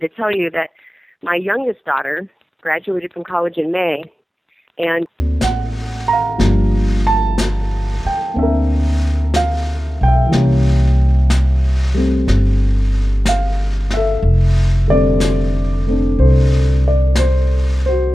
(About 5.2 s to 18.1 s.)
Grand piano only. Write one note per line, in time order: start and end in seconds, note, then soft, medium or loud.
5.20 6.37 F#3 soft
5.20 6.38 A3 soft
5.20 6.37 A#3 soft
5.20 6.40 C4 soft
5.20 5.36 D5 medium
5.43 6.11 F#5 medium
6.08 7.09 A#5 medium
6.13 8.03 F5 medium
6.38 10.32 F3 soft
6.38 10.29 G3 soft
6.38 8.33 A#3 soft
6.38 8.35 D4 soft
7.07 8.08 A5 medium
8.07 8.34 G5 medium
8.34 10.31 A#3 soft
8.34 10.32 C4 soft
8.34 10.32 D4 soft
8.39 9.32 E5 medium
8.43 10.32 A#4 soft
9.36 9.98 F5 medium
10.03 13.22 G5 medium
10.08 13.25 E5 medium
10.26 14.20 E3 soft
10.31 11.93 G3 soft
10.31 14.23 A#3 soft
10.37 14.25 C#4 soft
11.94 14.22 G3 soft
11.94 14.23 A3 soft
11.94 14.24 C4 soft
13.29 13.96 F5 medium
13.94 14.93 A4 soft
13.94 14.93 E5 medium
14.88 18.13 D3 soft
14.88 18.14 G3 soft
14.88 15.85 A3 soft
14.88 16.15 D5 medium
14.92 15.87 C4 soft
14.92 16.21 A4 soft
15.87 18.14 A3 soft
15.87 18.14 C4 soft
15.87 18.14 D4 soft
16.19 18.12 A4 soft
16.19 16.82 C5 medium
16.88 17.18 D5 medium
17.19 17.84 C5 medium
17.86 18.14 F#4 soft
17.86 18.14 C5 medium